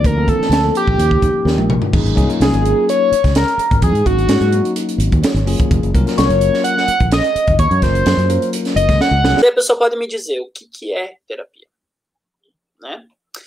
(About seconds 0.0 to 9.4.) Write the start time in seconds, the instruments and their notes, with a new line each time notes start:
Already playing: fingered electric bass D2, tine electric piano F3 A#3 C4 D4 A4
0.04 analog synth lead A#4, kick, closed hi-hat
0.16 tine electric piano F3 A#3 C4 D4 A4
0.28 analog synth lead A4, kick, closed hi-hat
0.39 muted fingered electric bass stroke, snare
0.49 fingered electric bass D2, snare, closed hi-hat
0.63 tine electric piano F3 A#3 C4 D4 A4
0.75 analog synth lead G4, closed hi-hat
0.87 fingered electric bass A#1, kick
0.97 fingered electric bass D#2, tine electric piano F3 A#3 C#4 D#4 G4, closed hi-hat
1.11 kick
1.22 fingered electric bass D#2, kick, closed hi-hat
1.34 muted fingered electric bass stroke
1.45 fingered electric bass D#2, tine electric piano A#4, snare
1.57 fingered electric bass A#1, high tom
1.70 mid tom
1.82 floor tom
1.93 fingered electric bass G#1, tine electric piano F#3 A#3 C#4 D#4 G#4, kick, crash
2.04 fingered electric bass G#1, closed hi-hat
2.15 fingered electric bass C2, tine electric piano F#3 A#3 C#4 D#4 G#4, kick, closed hi-hat
2.28 tine electric piano F#3 A#3 C#4 D#4 F4, closed hi-hat
2.40 fingered electric bass C2, analog synth lead G#4, snare, closed hi-hat
2.53 fingered electric bass G#1, closed hi-hat
2.65 closed hi-hat
2.89 analog synth lead C#5, closed hi-hat
3.12 muted fingered electric bass stroke, closed hi-hat
3.24 fingered electric bass C#2, kick, snare, closed hi-hat
3.35 analog synth lead A#4, snare, closed hi-hat
3.48 closed hi-hat
3.58 muted fingered electric bass stroke, closed hi-hat
3.71 fingered electric bass G#1, kick, closed hi-hat
3.82 fingered electric bass F2, analog synth lead G#4, kick, closed hi-hat
3.92 fingered electric bass G#2, closed hi-hat
4.05 fingered electric bass G#1, tine electric piano F#3 A#3 C#4 D#4 F#4, analog synth lead F#4, kick, closed hi-hat
4.19 closed hi-hat
4.27 fingered electric bass G#2, snare, closed hi-hat
4.41 fingered electric bass G#2, closed hi-hat
4.52 tine electric piano F#3 A#3 C#4 D#4 F#4, closed hi-hat
4.65 closed hi-hat
4.76 closed hi-hat
4.89 closed hi-hat
4.98 fingered electric bass G#1, closed hi-hat
5.12 fingered electric bass D#2, kick, closed hi-hat
5.23 tine electric piano C#5, snare, closed hi-hat
5.34 fingered electric bass G#1, closed hi-hat
5.46 fingered electric bass F#1, tine electric piano F#3 A#3 C#4 F4 G#4, open hi-hat
5.60 muted fingered electric bass stroke, kick, closed hi-hat
5.71 fingered electric bass F#1, kick, closed hi-hat
5.83 fingered electric bass F#1, closed hi-hat
5.93 fingered electric bass C2, tine electric piano F#3 A#3 C#4 F4 A#4, kick, closed hi-hat
6.06 tine electric piano F#3 A#3 C#4 F4 A#4, snare, closed hi-hat
6.18 fingered electric bass C2, analog synth lead C#5, snare, closed hi-hat
6.29 fingered electric bass F#1, closed hi-hat
6.41 closed hi-hat
6.54 snare
6.64 analog synth lead F#5, closed hi-hat
6.78 snare
6.88 muted fingered electric bass stroke, closed hi-hat
7.00 fingered electric bass A#1, kick, closed hi-hat
7.12 analog synth lead D#5, snare, closed hi-hat
7.24 closed hi-hat
7.35 muted fingered electric bass stroke, closed hi-hat
7.47 fingered electric bass F#1, kick, closed hi-hat
7.59 fingered electric bass D#2, analog synth lead C#5, kick, closed hi-hat
7.71 fingered electric bass F#2, closed hi-hat
7.82 fingered electric bass F#1, tine electric piano F#3 A#3 C#4 F4 A#4, analog synth lead C5, kick, snare, closed hi-hat
7.95 closed hi-hat
8.06 fingered electric bass F#2, snare, closed hi-hat
8.17 fingered electric bass F#2, closed hi-hat
8.28 tine electric piano F#3 A#3 C#4 F4 A#4, closed hi-hat
8.42 closed hi-hat
8.53 closed hi-hat
8.65 snare, closed hi-hat
8.76 fingered electric bass F#1, analog synth lead D#5, closed hi-hat
8.89 fingered electric bass C#2, kick, snare, closed hi-hat
9.01 analog synth lead F#5, snare
9.11 fingered electric bass C#2
9.23 fingered electric bass C2, tine electric piano F#3 A#3 C#4 F4 G#4, snare
9.34 tine electric piano F#3 A#3 C#4 F4 G#4, muted fingered electric bass stroke, snare